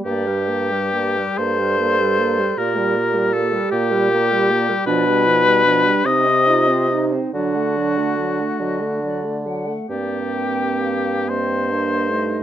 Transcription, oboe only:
X:1
M:6/8
L:1/8
Q:3/8=48
K:Gm
V:1 name="Oboe"
G3 c3 | B2 A G3 | =B3 e2 z | ^F4- F z |
G3 c3 |]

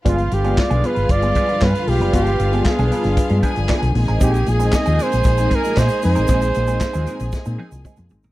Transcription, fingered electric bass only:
X:1
M:4/4
L:1/16
Q:1/4=116
K:Gphr
V:1 name="Fingered electric bass" clef=bass
G,,,2 G,,,2 z =B,,, z G,,, G,,,2 z2 G,, z B,,, ^F,,, | G,,,2 G,,,2 z =B,,, z G,,, z G,, z G,,, z B,,, _B,,, =A,,, | B,,,2 B,,,2 z E,, z B,,, B,,,2 z2 B,, z F,, =A,,, | B,,,2 B,,,2 z E,, z B,,, z B,, z C,, z F,, A,,, =A,,, |]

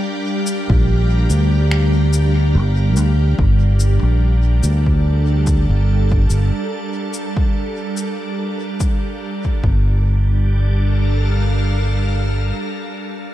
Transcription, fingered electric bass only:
X:1
M:4/4
L:1/16
Q:"Swing 16ths" 1/4=72
K:Gm
V:1 name="Fingered electric bass" clef=bass
z3 B,,,3 D,,6 G,,,2 D,,2 | G,,,3 B,,,3 D,,4- D,, G,,,3 G,,, z | z12 z2 G,,,2- | G,,,12 z4 |]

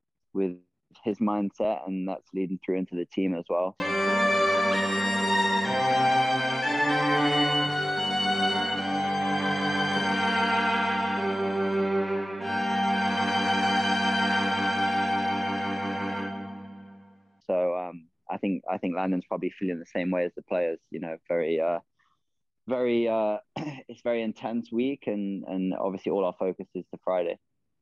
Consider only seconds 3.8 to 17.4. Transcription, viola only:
X:1
M:4/4
L:1/16
Q:1/4=50
K:Gm
V:1 name="Viola"
G, B, G, B, G, B, G, B, C B, C B, D C D C | G, B, G, B, D,4 B,4 G,4 | B,16 |]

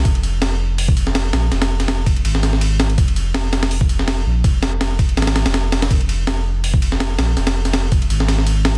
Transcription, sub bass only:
X:1
M:4/4
L:1/16
Q:"Swing 16ths" 1/4=164
K:Fm
V:1 name="Sub bass" clef=bass
F,,,12- F,,,2 B,,,2 | F,,,8 A,,,8 | F,,,12- F,,,2 B,,,2 | F,,,8 A,,,3 F,,,4- F,,, |
F,,,12- F,,,2 B,,,2 | F,,,8 A,,,8 |]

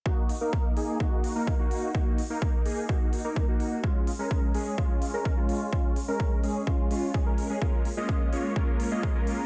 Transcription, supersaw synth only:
X:1
M:4/4
L:1/16
Q:1/4=127
K:Ebm
V:1 name="Supersaw synth"
[B,EG]2 z [B,EB]3 [B,EA]2 [B,EG]3 [B,EB]2 [B,EG]3 | z3 [B,EB]3 [B,EA]2 [EG]3 [B,EB]2 [B,EG]3 | [A,DF]2 z [A,DB]3 [A,DA]2 [DF]3 [A,DB]2 [A,DF]3 | [DF]2 z [A,DB]3 [A,DA]2 [A,DF]2 [A,DF]2 [A,DA] [A,DB]2 [A,DA] |
[A,B,DFB]2 z [A,B,DFe]3 [A,B,DFd]2 [A,B,DFB]3 [A,B,DFe]2 [A,B,DFB]3 |]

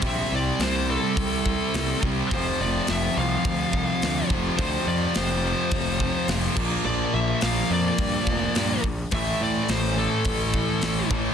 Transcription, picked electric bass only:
X:1
M:4/4
L:1/8
Q:1/4=106
K:F
V:1 name="Picked electric bass" clef=bass
B,,, C,, C,,2 C,,2 C,, C,, | F,,, F,,, F,,, C,, D,, C,, D,, F,,, | D,, F,, F,,,2 F,,,2 F,,, B,,, | B,,, B,,, B,,, F,, G,, F,,, G,, B,,, |
A,,, A,, A,,,2 A,,,2 A,,, A,,, |]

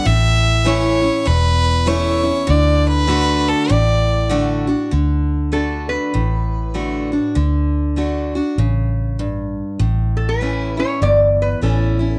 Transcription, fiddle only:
X:1
M:4/4
L:1/8
Q:"Swing" 1/4=99
K:D
V:1 name="Fiddle"
e2 c2 B2 c2 | d B2 A d2 z2 | z8 | z8 |
z8 |]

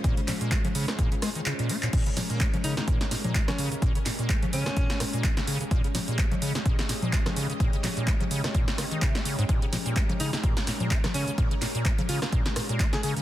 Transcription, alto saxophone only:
X:1
M:4/4
L:1/16
Q:"Swing 16ths" 1/4=127
K:Bbdor
V:1 name="Alto saxophone"
z16 | z6 E E z4 z D z2 | z6 D4 z6 | z16 |
z16 | z6 E E z6 D z | z6 F F z4 z A A z |]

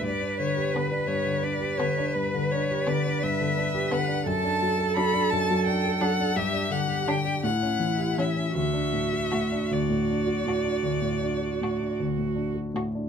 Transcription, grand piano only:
X:1
M:12/8
L:1/16
Q:3/8=56
K:D
V:1 name="Grand piano"
G,, D D, G D, D G,, D, D G D, D G,, D, D G D, D G,, D, D G D, D | F,, D F, A F, D F,, F, D A F, D G,, D D, G D, D A,, C E, G E, C | D,, D A,, F A,, D D,, A,, D F A,, D D,, A,, D F A,, D D,, A,, D F A,, D |]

